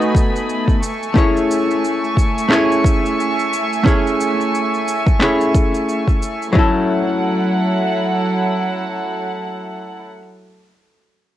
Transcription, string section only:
Already playing: A3 D#5 G#5 B5
0.82 E5 G#5 C#6
6.55 F#3 E4 A4 F#5

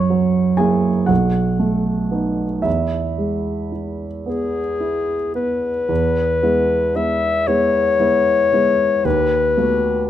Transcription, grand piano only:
Already playing: F#2 C#5 C#6
0.10 F#3
0.57 A#3 E4 G#4 G#5
1.06 B1 F#4 F#5
1.59 A3
2.11 B3 D#4
2.62 E2 E4 E5
3.18 G#3
3.72 E4
4.26 B3
4.80 E4
5.35 B3
5.89 E2
6.42 G#3 B3 E4
6.95 G#3 B3 E4
7.48 G#3 B3 E4
7.99 G#3 B3 E4
8.53 G#3 B3 E4
9.05 D#2
9.57 A3 B3 F#4

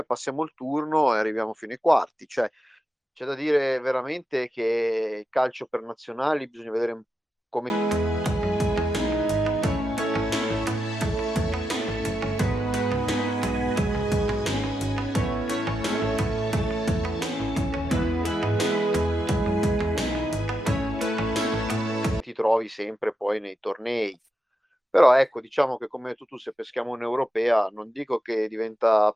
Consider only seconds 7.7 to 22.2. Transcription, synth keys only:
Already playing: E3 G#3 B3 E4 B4
9.62 A2 A3 C#4 E4 C#5
9.97 A3 C#4 E4 C#5
10.31 A3 C#4 E4 C#5
12.39 G#2 G#3 D#4 F#4 B4
12.73 G#3 D#4 F#4 B4
13.08 G#3 D#4 F#4 B4
15.15 A2 A3 C#4 E4 C#5
15.49 A3 C#4 E4 C#5
15.84 A3 C#4 E4 C#5
17.90 E3 G#3 B3 E4 B4
18.24 G#3 B3 E4 B4
18.59 G#3 B3 E4 B4
20.66 A2 A3 C#4 E4 C#5
21.01 A3 C#4 E4 B4
21.35 A3 C#4 E4 C#5

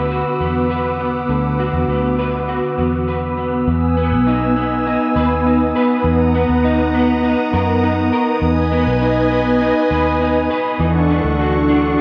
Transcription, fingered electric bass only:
Already playing: D2
0.40 E2
1.29 D2
1.73 E2
1.88 D2
2.78 E2
3.68 E2
4.11 B1
5.16 D#2
6.04 E2
6.49 D#2
7.53 F#2
8.42 E2
8.87 B1
9.91 D#2
10.79 E2
11.24 D2

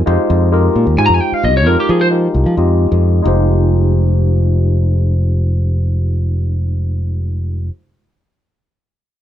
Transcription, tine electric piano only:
0.06 G#3 D#4 F4 G4 C5
0.52 G#3 D#4 F4 G4 A#4
0.97 G#3 D#4 F4 G4 C5
1.66 G#3 D#4 F4 G4 A#4
2.11 G#3 D#4 F4 G4 A#4
2.57 G#3 D#4 F4 G4 D#5
3.22 G#3 D#4 F4
3.26 G4 C5

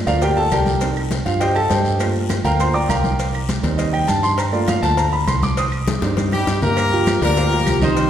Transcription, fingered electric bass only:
0.07 D2
0.52 C2
1.26 G2
1.70 G2
2.44 D2
2.89 C2
3.63 D#2
4.08 G2
4.83 D2
5.27 C2
6.02 G2
6.47 G2
7.22 D2
7.66 C2

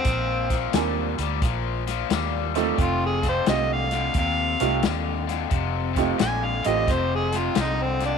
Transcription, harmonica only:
Already playing: C4
2.82 F4
3.06 G#4
3.29 C5
3.50 D#5
3.73 F5
4.19 F5
6.22 G#5
6.45 F5
6.68 D#5
6.92 C5
7.15 G#4
7.37 F4
7.60 D#4
7.83 C4
8.05 D4

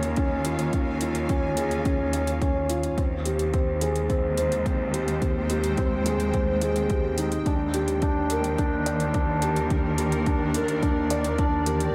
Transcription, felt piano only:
Already playing: C#4 F4 G#4 C#5
0.17 C#4
0.46 F4
0.74 C#4
1.02 F4
1.30 C#4
1.57 G#4
1.86 C#4
2.13 C#5
2.41 C#4
2.70 F4
2.97 C4
3.25 G4
3.54 C4
3.82 G#4
4.10 C4
4.38 C5
4.66 C4
4.94 G4
5.22 C4
5.50 G4
5.78 C4
6.06 G#4
6.34 C4
6.62 G#4
6.90 G4
7.18 D#4
7.46 D4
7.74 G4
8.02 D4
8.31 A#4
8.58 D4
8.86 D5
9.14 D4
9.43 G4
9.71 D4
9.98 G4
10.26 D4
10.55 A#4
10.82 D4
11.11 D5
11.39 D4
11.67 G4

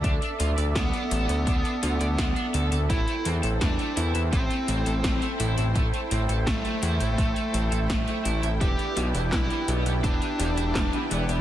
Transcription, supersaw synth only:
Already playing: A4 D5 E5
2.90 E4 C5 G5
8.61 B4 D5

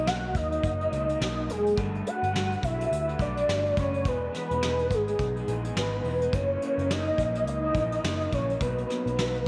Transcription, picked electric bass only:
Already playing: B1
0.35 D#2
0.63 F#1
0.92 C#2
1.21 B1
1.49 E1
1.77 G1
2.23 G1
2.63 B1
2.92 D2
3.19 B1
3.48 G1
3.77 F#1
4.05 E1
4.51 E1
4.90 G#1
5.19 B1
5.48 A#1
5.76 G#1
6.04 E1
6.33 F#1
6.78 F#1
7.18 A#1
7.46 C#2
7.75 A#1
8.04 F#1
8.32 A#1
8.61 B1
9.06 B1

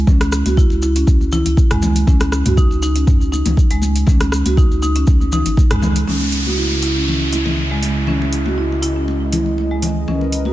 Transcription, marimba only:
0.07 C#4
0.46 F#4
0.58 E4
0.83 E4
0.96 C#4
1.33 E4
1.71 G#3
2.08 C#4
2.46 F#4
2.58 D#4
2.83 D#4
2.96 C#4
3.32 D#4
3.71 G#3
4.07 C#4
4.46 F#4
4.57 D#4
4.82 D#4
4.96 C#4
5.33 D#4
5.71 G#3
6.08 C#4
6.46 F#4
6.58 E4
6.83 E4
6.96 C#4
7.33 E4
7.71 G#3
8.08 C#4
8.46 F#4
8.58 E4
8.82 E4
8.96 C#4
9.33 E4
9.71 G#3
10.08 C#4
10.46 F#4

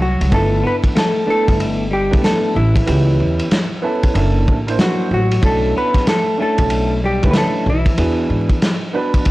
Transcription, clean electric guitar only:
0.00 F#3
0.32 A3
0.64 B3
0.96 A3
1.27 A3
1.91 G3
2.22 A3
2.54 E3
4.79 F#3
5.12 F#3
5.44 A3
5.77 B3
6.07 A3
6.40 A3
7.04 G3
7.29 B3
7.35 A3
7.67 E3

